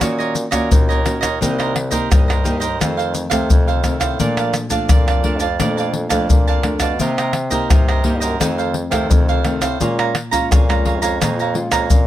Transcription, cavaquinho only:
0.00 0.16 F#4 soft
0.00 0.17 A#4 soft
0.00 0.17 C#5 medium
0.00 0.17 D#5 soft
0.19 0.34 A#4 soft
0.19 0.35 C#5 medium
0.19 0.34 D#5 medium
0.35 muted cavaquinho stroke soft
0.51 0.87 A#4 medium
0.51 0.86 C#5 medium
0.51 0.86 D#5 medium
0.89 1.22 A#4 medium
0.89 1.21 C#5 medium
0.89 1.20 D#5 medium
1.21 1.39 A#4 medium
1.21 1.39 C#5 medium
1.21 1.38 D#5 medium
1.41 1.57 D#4 soft
1.41 1.57 A#4 soft
1.41 1.57 C5 soft
1.41 1.57 D#5 medium
1.58 1.74 A#4 medium
1.58 1.74 C5 medium
1.58 1.74 D#5 medium
1.75 muted cavaquinho stroke soft
1.91 2.09 A#4 medium
1.91 2.09 C5 medium
1.91 2.08 D#5 medium
2.10 2.26 D#4 soft
2.10 2.27 A#4 soft
2.10 2.27 C5 soft
2.10 2.27 D#5 medium
2.28 2.43 A#4 medium
2.28 2.44 C5 medium
2.28 2.44 D#5 medium
2.44 2.61 D#4 soft
2.44 2.61 A#4 soft
2.44 2.60 C5 soft
2.44 2.59 D#5 medium
2.60 2.79 A#4 medium
2.60 2.78 C5 medium
2.60 2.78 D#5 medium
2.79 2.96 D#4 soft
2.79 2.96 A4 soft
2.79 2.97 C5 soft
2.79 2.96 F5 soft
2.97 3.13 A4 soft
2.97 3.13 C5 medium
2.97 3.13 F5 medium
3.14 muted cavaquinho stroke soft
3.30 3.66 A4 soft
3.30 3.66 C5 medium
3.30 3.65 F5 medium
3.68 4.01 A4 medium
3.68 4.00 C5 medium
3.68 3.99 F5 medium
4.00 4.19 A4 medium
4.00 4.18 C5 medium
4.00 4.17 F5 medium
4.19 4.36 A#4 soft
4.19 4.36 D5 soft
4.19 4.37 F5 medium
4.19 4.36 A5 medium
4.37 4.53 D5 medium
4.37 4.54 F5 medium
4.37 4.54 A5 medium
4.54 muted cavaquinho stroke soft
4.70 4.89 D5 soft
4.70 4.88 F5 medium
4.70 4.88 A5 medium
4.89 5.06 A#4 soft
4.89 5.06 D5 medium
4.89 5.07 F5 medium
4.89 5.06 A5 soft
5.07 5.23 D5 medium
5.07 5.24 F5 medium
5.07 5.24 A5 medium
5.24 5.41 A#4 soft
5.24 5.41 D5 soft
5.24 5.40 F5 medium
5.24 5.39 A5 soft
5.40 5.59 D5 medium
5.40 5.58 F5 medium
5.40 5.58 A5 medium
5.59 5.76 A#4 soft
5.59 5.76 D5 soft
5.59 5.77 F5 medium
5.59 5.76 A5 soft
5.77 5.93 D5 soft
5.77 5.93 F5 medium
5.77 5.94 A5 medium
5.94 muted cavaquinho stroke soft
6.09 6.46 D5 medium
6.09 6.45 F5 medium
6.09 6.45 A5 medium
6.48 6.81 D5 soft
6.48 6.80 F5 medium
6.48 6.79 A5 medium
6.80 6.99 D5 medium
6.80 6.98 F5 medium
6.80 6.98 A5 medium
7.00 7.16 D#4 medium
7.00 7.17 A#4 soft
7.00 7.17 C5 medium
7.00 7.17 D#5 soft
7.18 7.33 A#4 soft
7.18 7.33 C5 medium
7.18 7.34 D#5 medium
7.34 muted cavaquinho stroke soft
7.50 7.69 A#4 medium
7.50 7.68 C5 medium
7.50 7.68 D#5 medium
7.70 7.86 D#4 soft
7.70 7.87 A#4 soft
7.70 7.87 C5 medium
7.70 7.87 D#5 soft
7.88 8.04 A#4 medium
7.88 8.05 C5 medium
7.88 8.04 D#5 medium
8.04 8.21 D#4 soft
8.04 8.21 A#4 medium
8.04 8.20 C5 medium
8.04 8.19 D#5 medium
8.20 8.39 A#4 medium
8.20 8.38 C5 medium
8.20 8.38 D#5 medium
8.40 8.56 D#4 soft
8.40 8.56 A4 soft
8.40 8.57 C5 soft
8.40 8.57 F5 soft
8.58 8.74 A4 soft
8.58 8.74 C5 medium
8.58 8.74 F5 medium
8.74 muted cavaquinho stroke soft
8.91 9.27 A4 medium
8.91 9.26 C5 medium
8.91 9.26 F5 medium
9.29 9.62 A4 medium
9.29 9.61 C5 medium
9.29 9.60 F5 medium
9.61 9.79 A4 medium
9.61 9.79 C5 medium
9.61 9.78 F5 medium
9.81 9.97 G#4 soft
9.81 9.97 C#5 medium
9.81 9.98 F5 soft
9.81 9.98 A#5 medium
9.99 10.14 C#5 medium
9.99 10.15 F5 medium
9.99 10.14 A#5 medium
10.15 muted cavaquinho stroke soft
10.31 10.50 C#5 medium
10.31 10.49 F5 medium
10.31 10.48 A#5 medium
10.51 10.67 G#4 soft
10.51 10.67 C#5 medium
10.51 10.68 F5 medium
10.51 10.68 A#5 medium
10.69 10.85 C#5 medium
10.69 10.85 F5 medium
10.69 10.85 A#5 medium
10.85 11.01 G#4 soft
10.85 11.02 C#5 medium
10.85 11.02 F5 soft
10.85 11.01 A#5 medium
11.02 11.19 C#5 medium
11.02 11.19 F5 medium
11.02 11.18 A#5 medium
11.22 11.37 G#4 soft
11.22 11.37 C#5 soft
11.22 11.38 F5 soft
11.22 11.38 A#5 soft
11.40 11.56 C#5 soft
11.40 11.56 F5 medium
11.40 11.55 A#5 medium
11.56 muted cavaquinho stroke soft
11.72 12.07 C#5 medium
11.72 12.07 F5 medium
11.72 12.06 A#5 medium

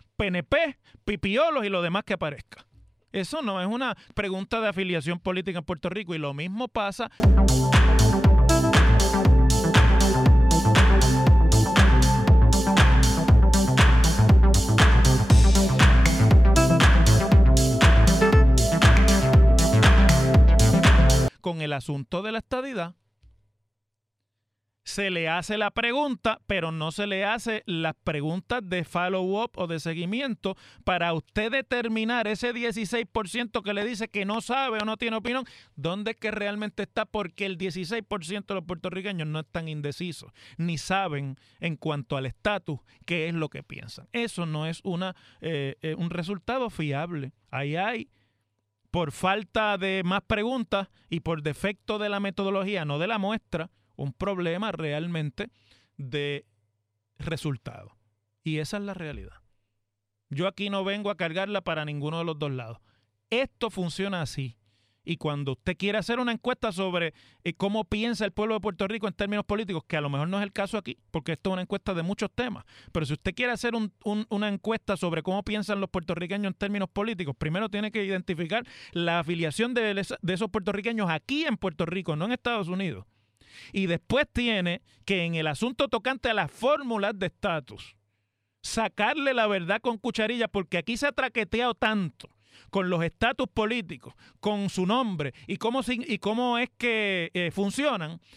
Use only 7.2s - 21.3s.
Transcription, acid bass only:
7.23 7.31 G3 medium
7.37 7.47 G3 loud
7.48 7.75 C3 medium
7.74 7.81 A2 medium
7.88 7.94 E3 medium
7.99 8.10 A2 loud
8.13 8.19 G3 medium
8.24 8.36 G3 loud
8.38 8.65 C3 medium
8.63 8.69 A2 medium
8.75 8.82 E3 medium
8.88 8.98 A2 loud
9.00 9.07 G3 medium
9.13 9.23 G3 loud
9.25 9.52 C3 medium
9.50 9.58 A2 medium
9.64 9.70 E3 medium
9.75 9.87 A2 loud
9.89 9.95 G3 medium
10.00 10.12 G3 loud
10.14 10.41 C3 medium
10.40 10.46 A2 medium
10.51 10.59 E3 medium
10.65 10.74 A2 loud
10.76 10.84 G3 medium
10.90 10.99 G3 loud
11.01 11.28 C3 medium
11.27 11.34 A2 medium
11.40 11.47 E3 medium
11.52 11.63 A2 loud
11.66 11.72 G3 medium
11.77 11.88 G3 loud
11.91 12.18 C3 medium
12.16 12.22 A2 medium
12.27 12.35 E3 medium
12.41 12.51 A2 loud
12.53 12.60 G3 medium
12.66 12.76 G3 loud
12.78 13.05 C3 medium
13.03 13.11 A2 medium
13.17 13.23 E3 medium
13.28 13.40 A2 loud
13.42 13.48 G3 medium
13.54 13.65 G3 loud
13.67 13.94 C3 medium
13.93 13.99 A2 medium
14.04 14.12 E3 medium
14.18 14.27 A2 loud
14.29 14.37 G3 medium
14.43 14.52 G3 loud
14.54 14.59 G2 medium
14.68 14.78 A2 medium
14.80 14.91 A3 medium
14.93 15.00 B2 medium
15.05 15.16 C3 loud
15.19 15.22 A2 medium
15.30 15.41 A2 loud
15.44 15.50 G3 medium
15.55 15.67 G3 loud
15.69 15.96 C3 medium
15.94 16.00 A2 medium
16.06 16.13 E3 medium
16.19 16.29 A2 loud
16.31 16.38 G3 medium
16.45 16.54 G3 loud
16.56 16.83 C3 medium
16.81 16.89 A2 medium
16.95 17.01 E3 medium
17.06 17.18 A2 loud
17.20 17.27 G3 medium
17.32 17.43 G3 loud
17.45 17.72 C3 medium
17.71 17.77 A2 medium
17.82 17.90 E3 medium
17.96 18.05 A2 loud
18.07 18.15 G3 medium
18.21 18.30 G3 loud
18.32 18.59 C3 medium
18.58 18.65 A2 medium
18.71 18.78 E3 medium
18.83 18.94 A2 loud
18.97 19.03 G3 medium
19.08 19.19 G3 loud
19.22 19.49 C3 medium
19.47 19.53 A2 medium
19.59 19.66 E3 medium
19.72 19.82 A2 loud
19.84 19.91 G3 medium
19.98 20.07 G3 loud
20.09 20.36 C3 medium
20.34 20.42 A2 medium
20.48 20.54 E3 medium
20.59 20.71 A2 loud
20.73 20.79 G3 medium
20.85 20.96 G3 loud
20.98 21.25 C3 medium
21.24 21.28 A2 medium

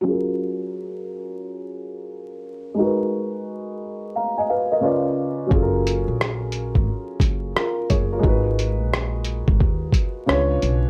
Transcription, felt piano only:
0.01 2.72 F#3 medium
0.01 2.73 C#4 medium
0.06 2.74 F4 medium
0.06 2.75 G#4 medium
0.11 2.77 A#4 medium
2.74 4.77 G#3 medium
2.74 4.78 D#4 medium
2.79 4.79 F#4 medium
2.79 3.80 A#4 medium
2.84 3.81 B4 medium
4.16 4.36 F5 soft
4.16 4.36 A#5 medium
4.38 4.49 D#5 medium
4.38 4.48 G#5 medium
4.50 4.71 B4 medium
4.50 4.70 F5 medium
4.71 5.04 A#4 soft
4.71 5.04 D#5 medium
4.80 5.50 C#3 medium
4.80 5.47 C#4 medium
4.80 5.50 F4 medium
4.80 5.51 B4 medium
4.85 5.52 D5 medium
5.46 8.17 F#3 medium
5.46 8.18 C#4 medium
5.51 7.51 F4 medium
5.51 7.53 G#4 medium
5.56 5.62 A4 medium
5.62 7.55 A#4 medium
7.56 7.88 F4 soft
7.56 7.88 A#4 medium
7.90 8.11 G#4 medium
7.90 8.11 C#5 medium
8.12 8.45 F4 soft
8.12 8.25 A#4 medium
8.19 10.22 G#3 medium
8.19 10.23 D#4 medium
8.24 10.24 F#4 medium
8.24 10.25 A#4 medium
8.29 10.27 B4 medium
10.26 10.90 C#3 medium
10.26 10.90 C#4 medium
10.26 10.90 F4 medium
10.26 10.90 B4 medium
10.31 10.90 D4 medium

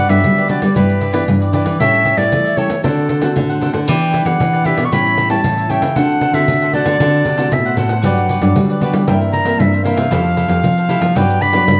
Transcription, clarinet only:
0.00 0.11 F#5 loud
0.10 0.49 E5 loud
0.50 0.74 D5 medium
0.76 1.50 B4 medium
1.80 2.19 E5 loud
2.17 2.59 D5 loud
2.57 2.83 C#5 medium
2.84 3.58 A4 medium
3.89 4.28 G5 medium
4.27 4.67 F#5 medium
4.66 4.87 E5 medium
4.85 4.94 C#6 medium
4.93 5.30 B5 loud
5.30 5.72 A5 loud
5.70 5.98 G5 medium
5.97 6.36 F#5 loud
6.34 6.73 E5 loud
6.74 7.54 D5 loud
7.53 7.77 E5 medium
7.78 8.77 F#5 medium
9.08 9.20 G5 medium
9.33 9.62 A#5 medium
9.60 9.84 E5 medium
9.84 11.18 F5 medium
11.16 11.43 G5 loud
11.42 11.79 B5 loud

